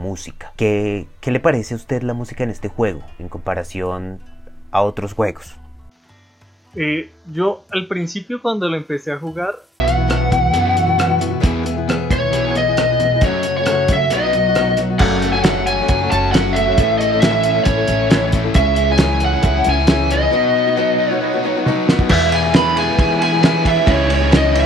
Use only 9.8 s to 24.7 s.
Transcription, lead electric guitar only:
9.84 11.15 F#5 medium
12.13 12.57 C#5 medium
12.58 13.24 D#5 medium
13.25 13.56 C#5 medium
13.57 13.90 C#5 medium
13.93 14.13 E5 medium
14.14 14.75 D#5 medium
14.99 15.32 F#5 loud
15.33 15.43 G#5 medium
15.43 15.66 F#5 medium
15.67 16.10 G#5 loud
16.11 16.32 A5 loud
16.32 16.56 F#5 medium
16.53 16.95 E5 medium
16.98 17.20 D#5 medium
17.21 17.30 E5 medium
17.31 17.64 E5 medium
17.64 18.28 C#5 medium
18.56 18.90 E5 loud
18.92 19.24 G#5 medium
19.25 19.69 F#5 loud
19.69 20.13 G#5 loud
20.12 21.12 D#5 medium
21.12 21.62 C#5 medium
22.11 22.33 E5 loud
22.35 22.56 G#5 medium
22.56 22.78 B5 loud
22.78 23.22 G#5 loud
23.24 23.68 G#5 loud
23.67 23.89 E5 medium
23.91 24.12 C#5 loud
24.15 24.35 C#5 medium
24.37 24.55 D#5 medium
24.60 24.65 E5 loud

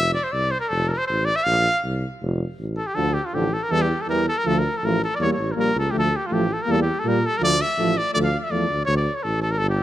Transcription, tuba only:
0.00 0.15 F1 medium
0.33 0.54 C2 medium
0.71 0.91 F1 medium
1.10 1.30 A1 medium
1.46 1.67 A#1 loud
1.84 2.05 C2 medium
2.22 2.42 F1 loud
2.59 2.80 A1 medium
2.97 3.18 D2 medium
3.34 3.54 A1 medium
3.71 3.92 E2 medium
4.08 4.28 E2 medium
4.46 4.66 D2 medium
4.83 5.03 A1 medium
5.20 5.30 E2 medium
5.38 5.55 A1 medium
5.57 5.73 A#1 medium
5.75 5.92 C#2 medium
5.93 6.14 D2 medium
6.31 6.51 A1 medium
6.68 6.88 E2 loud
7.05 7.25 A#2 medium
7.41 7.61 D2 medium
7.78 7.98 A1 medium
8.16 8.35 D2 medium
8.52 8.68 E2 medium
8.70 8.86 D2 medium
8.88 9.08 D2 loud
9.24 9.62 A1 medium
9.61 9.81 G1 loud

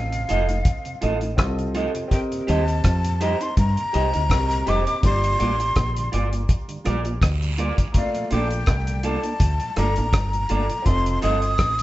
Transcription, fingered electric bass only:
0.00 0.25 A1 medium
0.31 0.62 F1 medium
1.04 1.39 A1 medium
1.39 1.88 C2 loud
2.49 2.80 D#2 loud
2.85 3.34 F2 loud
3.58 3.75 G2 loud
3.95 4.12 C2 medium
4.16 4.29 D2 medium
4.31 4.62 C2 loud
4.68 4.85 F1 medium
5.04 5.35 G1 loud
5.41 5.72 A1 medium
5.77 6.08 A#1 loud
6.14 6.45 G1 medium
6.87 7.18 A#1 medium
7.22 7.71 D2 medium
8.32 8.63 A#1 loud
8.68 9.17 C2 loud
9.41 9.58 D2 loud
9.78 9.95 G1 medium
9.98 10.12 A1 medium
10.14 10.45 G1 medium
10.51 10.68 G1 medium
10.87 11.18 F1 loud
11.24 11.55 G1 medium
11.60 11.82 A1 loud

